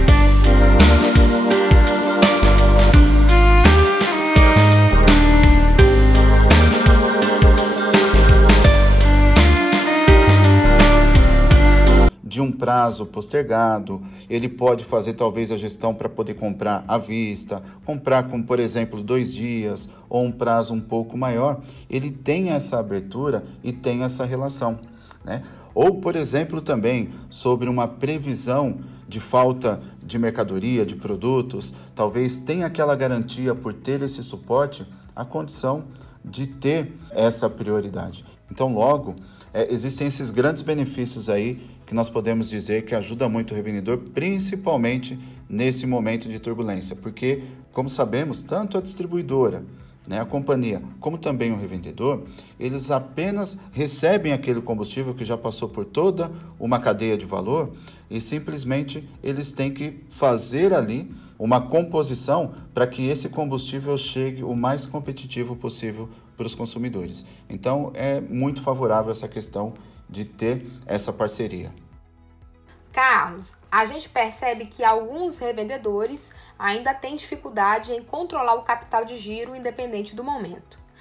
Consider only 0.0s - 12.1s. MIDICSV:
0, 0, Header, 1, 7, 480
1, 0, Start_track
1, 0, Tempo, 714286
1, 52, Time_signature, 4, 2, 24, 8
1, 8123, End_track
2, 0, Start_track
2, 0, Title_t, "Nylon-string guitar"
2, 0, Program_c, 0, 24
2, 53, Note_on_c, 0, 74, 93
2, 202, Note_off_c, 0, 74, 0
2, 532, Note_on_c, 0, 62, 79
2, 991, Note_off_c, 0, 62, 0
2, 1010, Note_on_c, 0, 67, 104
2, 1160, Note_off_c, 0, 67, 0
2, 1493, Note_on_c, 0, 74, 97
2, 1642, Note_off_c, 0, 74, 0
2, 1972, Note_on_c, 0, 62, 83
2, 2431, Note_off_c, 0, 62, 0
2, 2452, Note_on_c, 0, 67, 109
2, 2601, Note_off_c, 0, 67, 0
2, 2926, Note_on_c, 0, 74, 108
2, 3078, Note_off_c, 0, 74, 0
2, 3409, Note_on_c, 0, 62, 77
2, 3869, Note_off_c, 0, 62, 0
2, 3887, Note_on_c, 0, 67, 103
2, 4039, Note_off_c, 0, 67, 0
2, 4368, Note_on_c, 0, 74, 101
2, 4519, Note_off_c, 0, 74, 0
2, 4849, Note_on_c, 0, 62, 85
2, 5069, Note_off_c, 0, 62, 0
2, 5331, Note_on_c, 0, 67, 72
2, 5550, Note_off_c, 0, 67, 0
2, 5808, Note_on_c, 0, 74, 100
2, 5959, Note_off_c, 0, 74, 0
2, 6290, Note_on_c, 0, 62, 78
2, 6750, Note_off_c, 0, 62, 0
2, 6771, Note_on_c, 0, 67, 105
2, 6921, Note_off_c, 0, 67, 0
2, 7250, Note_on_c, 0, 74, 98
2, 7400, Note_off_c, 0, 74, 0
2, 7730, Note_on_c, 0, 62, 80
2, 8123, Note_off_c, 0, 62, 0
2, 8123, End_track
3, 0, Start_track
3, 0, Title_t, "Synth texture"
3, 0, Program_c, 1, 99
3, 5823, Note_on_c, 1, 65, 83
3, 8123, Note_off_c, 1, 65, 0
3, 8123, End_track
4, 0, Start_track
4, 0, Title_t, "Tonewheel organ"
4, 0, Program_c, 2, 16
4, 279, Note_on_c, 2, 55, 77
4, 289, Note_on_c, 2, 62, 71
4, 302, Note_on_c, 2, 65, 69
4, 311, Note_on_c, 2, 70, 80
4, 1348, Note_off_c, 2, 55, 0
4, 1353, Note_off_c, 2, 62, 0
4, 1359, Note_off_c, 2, 65, 0
4, 1364, Note_off_c, 2, 70, 0
4, 1369, Note_on_c, 2, 55, 78
4, 1380, Note_on_c, 2, 62, 77
4, 1391, Note_on_c, 2, 65, 76
4, 1400, Note_on_c, 2, 70, 82
4, 1950, Note_off_c, 2, 55, 0
4, 1956, Note_off_c, 2, 62, 0
4, 1961, Note_off_c, 2, 65, 0
4, 1966, Note_off_c, 2, 70, 0
4, 2927, Note_on_c, 2, 56, 92
4, 2931, Note_on_c, 2, 67, 78
4, 2935, Note_on_c, 2, 70, 81
4, 2943, Note_on_c, 2, 72, 97
4, 3039, Note_off_c, 2, 56, 0
4, 3041, Note_off_c, 2, 67, 0
4, 3043, Note_off_c, 2, 70, 0
4, 3047, Note_off_c, 2, 72, 0
4, 3297, Note_on_c, 2, 56, 88
4, 3304, Note_on_c, 2, 67, 81
4, 3308, Note_on_c, 2, 70, 86
4, 3314, Note_on_c, 2, 72, 101
4, 3447, Note_off_c, 2, 56, 0
4, 3451, Note_off_c, 2, 67, 0
4, 3453, Note_off_c, 2, 70, 0
4, 3456, Note_off_c, 2, 72, 0
4, 4117, Note_on_c, 2, 56, 72
4, 4126, Note_on_c, 2, 67, 70
4, 4138, Note_on_c, 2, 70, 69
4, 4149, Note_on_c, 2, 72, 89
4, 5187, Note_off_c, 2, 56, 0
4, 5191, Note_off_c, 2, 67, 0
4, 5197, Note_off_c, 2, 70, 0
4, 5203, Note_off_c, 2, 72, 0
4, 5215, Note_on_c, 2, 56, 82
4, 5224, Note_on_c, 2, 67, 73
4, 5236, Note_on_c, 2, 70, 68
4, 5246, Note_on_c, 2, 72, 88
4, 5793, Note_off_c, 2, 56, 0
4, 5798, Note_off_c, 2, 67, 0
4, 5804, Note_off_c, 2, 70, 0
4, 5809, Note_off_c, 2, 72, 0
4, 6771, Note_on_c, 2, 55, 80
4, 6779, Note_on_c, 2, 62, 77
4, 6784, Note_on_c, 2, 65, 75
4, 6789, Note_on_c, 2, 70, 94
4, 6881, Note_off_c, 2, 55, 0
4, 6884, Note_off_c, 2, 62, 0
4, 6887, Note_off_c, 2, 65, 0
4, 6889, Note_off_c, 2, 70, 0
4, 7149, Note_on_c, 2, 55, 88
4, 7151, Note_on_c, 2, 62, 78
4, 7155, Note_on_c, 2, 65, 81
4, 7161, Note_on_c, 2, 70, 93
4, 7293, Note_off_c, 2, 55, 0
4, 7294, Note_off_c, 2, 62, 0
4, 7296, Note_off_c, 2, 65, 0
4, 7299, Note_off_c, 2, 70, 0
4, 7965, Note_on_c, 2, 55, 77
4, 7975, Note_on_c, 2, 62, 69
4, 7985, Note_on_c, 2, 65, 77
4, 7995, Note_on_c, 2, 70, 92
4, 8123, Note_off_c, 2, 55, 0
4, 8123, Note_off_c, 2, 62, 0
4, 8123, Note_off_c, 2, 65, 0
4, 8123, Note_off_c, 2, 70, 0
4, 8123, End_track
5, 0, Start_track
5, 0, Title_t, "Cello"
5, 0, Program_c, 3, 42
5, 57, Note_on_c, 3, 62, 101
5, 164, Note_off_c, 3, 62, 0
5, 302, Note_on_c, 3, 60, 90
5, 543, Note_on_c, 3, 58, 85
5, 553, Note_off_c, 3, 60, 0
5, 1022, Note_on_c, 3, 62, 89
5, 1032, Note_off_c, 3, 58, 0
5, 1497, Note_off_c, 3, 62, 0
5, 2214, Note_on_c, 3, 65, 103
5, 2450, Note_on_c, 3, 67, 106
5, 2460, Note_off_c, 3, 65, 0
5, 2728, Note_off_c, 3, 67, 0
5, 2733, Note_on_c, 3, 65, 83
5, 2769, Note_on_c, 3, 63, 114
5, 2779, Note_off_c, 3, 65, 0
5, 3400, Note_off_c, 3, 63, 0
5, 3404, Note_on_c, 3, 62, 101
5, 3861, Note_off_c, 3, 62, 0
5, 3885, Note_on_c, 3, 60, 96
5, 4341, Note_off_c, 3, 60, 0
5, 4376, Note_on_c, 3, 58, 82
5, 4827, Note_off_c, 3, 58, 0
5, 6065, Note_on_c, 3, 62, 97
5, 6308, Note_on_c, 3, 65, 106
5, 6318, Note_off_c, 3, 62, 0
5, 6620, Note_off_c, 3, 65, 0
5, 6629, Note_on_c, 3, 63, 109
5, 7021, Note_on_c, 3, 62, 108
5, 7031, Note_off_c, 3, 63, 0
5, 7500, Note_on_c, 3, 60, 91
5, 7510, Note_off_c, 3, 62, 0
5, 7734, Note_off_c, 3, 60, 0
5, 7738, Note_on_c, 3, 62, 102
5, 7975, Note_on_c, 3, 60, 92
5, 7985, Note_off_c, 3, 62, 0
5, 8123, Note_off_c, 3, 60, 0
5, 8123, End_track
6, 0, Start_track
6, 0, Title_t, "Analog synth bass"
6, 0, Program_c, 4, 38
6, 53, Note_on_c, 4, 31, 102
6, 512, Note_off_c, 4, 31, 0
6, 530, Note_on_c, 4, 38, 101
6, 649, Note_off_c, 4, 38, 0
6, 1627, Note_on_c, 4, 31, 93
6, 1952, Note_off_c, 4, 31, 0
6, 1973, Note_on_c, 4, 32, 98
6, 2432, Note_off_c, 4, 32, 0
6, 2449, Note_on_c, 4, 39, 103
6, 2569, Note_off_c, 4, 39, 0
6, 3063, Note_on_c, 4, 44, 98
6, 3273, Note_off_c, 4, 44, 0
6, 3306, Note_on_c, 4, 27, 101
6, 3871, Note_off_c, 4, 27, 0
6, 3893, Note_on_c, 4, 32, 103
6, 4352, Note_off_c, 4, 32, 0
6, 4370, Note_on_c, 4, 39, 111
6, 4490, Note_off_c, 4, 39, 0
6, 5465, Note_on_c, 4, 32, 99
6, 5791, Note_off_c, 4, 32, 0
6, 5812, Note_on_c, 4, 31, 108
6, 6272, Note_off_c, 4, 31, 0
6, 6291, Note_on_c, 4, 38, 103
6, 6410, Note_off_c, 4, 38, 0
6, 6903, Note_on_c, 4, 43, 102
6, 7112, Note_off_c, 4, 43, 0
6, 7149, Note_on_c, 4, 26, 110
6, 7713, Note_off_c, 4, 26, 0
6, 7734, Note_on_c, 4, 31, 107
6, 8123, Note_off_c, 4, 31, 0
6, 8123, End_track
7, 0, Start_track
7, 0, Title_t, "Drums"
7, 54, Note_on_c, 9, 36, 104
7, 56, Note_on_c, 9, 51, 84
7, 122, Note_off_c, 9, 36, 0
7, 123, Note_off_c, 9, 51, 0
7, 296, Note_on_c, 9, 51, 67
7, 363, Note_off_c, 9, 51, 0
7, 532, Note_on_c, 9, 82, 75
7, 536, Note_on_c, 9, 46, 74
7, 539, Note_on_c, 9, 38, 115
7, 599, Note_off_c, 9, 82, 0
7, 603, Note_off_c, 9, 46, 0
7, 606, Note_off_c, 9, 38, 0
7, 678, Note_on_c, 9, 38, 38
7, 745, Note_off_c, 9, 38, 0
7, 776, Note_on_c, 9, 36, 91
7, 779, Note_on_c, 9, 51, 68
7, 843, Note_off_c, 9, 36, 0
7, 846, Note_off_c, 9, 51, 0
7, 1016, Note_on_c, 9, 51, 90
7, 1083, Note_off_c, 9, 51, 0
7, 1150, Note_on_c, 9, 36, 100
7, 1217, Note_off_c, 9, 36, 0
7, 1256, Note_on_c, 9, 51, 65
7, 1323, Note_off_c, 9, 51, 0
7, 1389, Note_on_c, 9, 81, 83
7, 1456, Note_off_c, 9, 81, 0
7, 1487, Note_on_c, 9, 82, 78
7, 1494, Note_on_c, 9, 51, 89
7, 1497, Note_on_c, 9, 38, 118
7, 1554, Note_off_c, 9, 82, 0
7, 1561, Note_off_c, 9, 51, 0
7, 1564, Note_off_c, 9, 38, 0
7, 1633, Note_on_c, 9, 38, 55
7, 1700, Note_off_c, 9, 38, 0
7, 1736, Note_on_c, 9, 51, 61
7, 1803, Note_off_c, 9, 51, 0
7, 1875, Note_on_c, 9, 38, 47
7, 1943, Note_off_c, 9, 38, 0
7, 1973, Note_on_c, 9, 36, 106
7, 1974, Note_on_c, 9, 51, 81
7, 2040, Note_off_c, 9, 36, 0
7, 2041, Note_off_c, 9, 51, 0
7, 2210, Note_on_c, 9, 51, 69
7, 2278, Note_off_c, 9, 51, 0
7, 2446, Note_on_c, 9, 82, 81
7, 2452, Note_on_c, 9, 51, 86
7, 2456, Note_on_c, 9, 38, 116
7, 2513, Note_off_c, 9, 82, 0
7, 2520, Note_off_c, 9, 51, 0
7, 2523, Note_off_c, 9, 38, 0
7, 2591, Note_on_c, 9, 51, 41
7, 2658, Note_off_c, 9, 51, 0
7, 2691, Note_on_c, 9, 51, 66
7, 2695, Note_on_c, 9, 38, 55
7, 2759, Note_off_c, 9, 51, 0
7, 2762, Note_off_c, 9, 38, 0
7, 2931, Note_on_c, 9, 36, 110
7, 2931, Note_on_c, 9, 51, 91
7, 2998, Note_off_c, 9, 51, 0
7, 2999, Note_off_c, 9, 36, 0
7, 3070, Note_on_c, 9, 38, 47
7, 3137, Note_off_c, 9, 38, 0
7, 3171, Note_on_c, 9, 51, 63
7, 3238, Note_off_c, 9, 51, 0
7, 3410, Note_on_c, 9, 51, 89
7, 3410, Note_on_c, 9, 82, 88
7, 3413, Note_on_c, 9, 38, 125
7, 3477, Note_off_c, 9, 51, 0
7, 3477, Note_off_c, 9, 82, 0
7, 3481, Note_off_c, 9, 38, 0
7, 3652, Note_on_c, 9, 36, 89
7, 3652, Note_on_c, 9, 51, 61
7, 3719, Note_off_c, 9, 36, 0
7, 3719, Note_off_c, 9, 51, 0
7, 3890, Note_on_c, 9, 51, 81
7, 3891, Note_on_c, 9, 36, 102
7, 3958, Note_off_c, 9, 36, 0
7, 3958, Note_off_c, 9, 51, 0
7, 4132, Note_on_c, 9, 51, 72
7, 4199, Note_off_c, 9, 51, 0
7, 4371, Note_on_c, 9, 46, 84
7, 4374, Note_on_c, 9, 38, 118
7, 4374, Note_on_c, 9, 82, 69
7, 4438, Note_off_c, 9, 46, 0
7, 4442, Note_off_c, 9, 38, 0
7, 4442, Note_off_c, 9, 82, 0
7, 4509, Note_on_c, 9, 38, 40
7, 4576, Note_off_c, 9, 38, 0
7, 4611, Note_on_c, 9, 36, 91
7, 4611, Note_on_c, 9, 51, 65
7, 4678, Note_off_c, 9, 36, 0
7, 4678, Note_off_c, 9, 51, 0
7, 4852, Note_on_c, 9, 51, 92
7, 4919, Note_off_c, 9, 51, 0
7, 4986, Note_on_c, 9, 36, 100
7, 5053, Note_off_c, 9, 36, 0
7, 5091, Note_on_c, 9, 51, 65
7, 5159, Note_off_c, 9, 51, 0
7, 5226, Note_on_c, 9, 81, 73
7, 5293, Note_off_c, 9, 81, 0
7, 5327, Note_on_c, 9, 82, 86
7, 5333, Note_on_c, 9, 46, 72
7, 5337, Note_on_c, 9, 38, 106
7, 5394, Note_off_c, 9, 82, 0
7, 5401, Note_off_c, 9, 46, 0
7, 5404, Note_off_c, 9, 38, 0
7, 5471, Note_on_c, 9, 38, 37
7, 5538, Note_off_c, 9, 38, 0
7, 5570, Note_on_c, 9, 51, 57
7, 5571, Note_on_c, 9, 36, 83
7, 5637, Note_off_c, 9, 51, 0
7, 5638, Note_off_c, 9, 36, 0
7, 5705, Note_on_c, 9, 46, 78
7, 5708, Note_on_c, 9, 38, 109
7, 5772, Note_off_c, 9, 46, 0
7, 5775, Note_off_c, 9, 38, 0
7, 5809, Note_on_c, 9, 51, 83
7, 5811, Note_on_c, 9, 36, 109
7, 5877, Note_off_c, 9, 51, 0
7, 5878, Note_off_c, 9, 36, 0
7, 6052, Note_on_c, 9, 51, 72
7, 6119, Note_off_c, 9, 51, 0
7, 6289, Note_on_c, 9, 82, 82
7, 6290, Note_on_c, 9, 51, 84
7, 6293, Note_on_c, 9, 38, 115
7, 6356, Note_off_c, 9, 82, 0
7, 6357, Note_off_c, 9, 51, 0
7, 6360, Note_off_c, 9, 38, 0
7, 6428, Note_on_c, 9, 51, 42
7, 6495, Note_off_c, 9, 51, 0
7, 6534, Note_on_c, 9, 51, 67
7, 6537, Note_on_c, 9, 38, 58
7, 6601, Note_off_c, 9, 51, 0
7, 6604, Note_off_c, 9, 38, 0
7, 6773, Note_on_c, 9, 36, 112
7, 6773, Note_on_c, 9, 51, 86
7, 6840, Note_off_c, 9, 36, 0
7, 6840, Note_off_c, 9, 51, 0
7, 6916, Note_on_c, 9, 38, 43
7, 6983, Note_off_c, 9, 38, 0
7, 7016, Note_on_c, 9, 51, 65
7, 7083, Note_off_c, 9, 51, 0
7, 7253, Note_on_c, 9, 82, 90
7, 7255, Note_on_c, 9, 51, 87
7, 7258, Note_on_c, 9, 38, 115
7, 7320, Note_off_c, 9, 82, 0
7, 7322, Note_off_c, 9, 51, 0
7, 7325, Note_off_c, 9, 38, 0
7, 7493, Note_on_c, 9, 51, 68
7, 7494, Note_on_c, 9, 36, 88
7, 7561, Note_off_c, 9, 36, 0
7, 7561, Note_off_c, 9, 51, 0
7, 7735, Note_on_c, 9, 36, 108
7, 7736, Note_on_c, 9, 51, 88
7, 7802, Note_off_c, 9, 36, 0
7, 7803, Note_off_c, 9, 51, 0
7, 7975, Note_on_c, 9, 51, 71
7, 8042, Note_off_c, 9, 51, 0
7, 8123, End_track
0, 0, End_of_file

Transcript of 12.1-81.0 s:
de um prazo postergado. Ele pode fazer talvez a gestão para poder comprar à vista, comprar com, por exemplo, dois dias ou um prazo um pouco maior. Ele tem essa abertura e tem essa relação. Né? Ou, por exemplo, também sobre uma previsão de falta de mercadoria, de produtos, talvez tenha aquela garantia por ter esse suporte, a condição de ter essa prioridade. Então, logo, é, existem esses grandes benefícios aí que nós podemos dizer que ajuda muito o revendedor, principalmente nesse momento de turbulência, porque, como sabemos, tanto a distribuidora né, a companhia, como também o revendedor, eles apenas recebem aquele combustível que já passou por toda uma cadeia de valor e simplesmente eles têm que fazer ali uma composição para que esse combustível chegue o mais competitivo possível para os consumidores. Então é muito favorável essa questão de ter essa parceria. Carlos, a gente percebe que alguns revendedores ainda têm dificuldade em controlar o capital de giro independente do momento.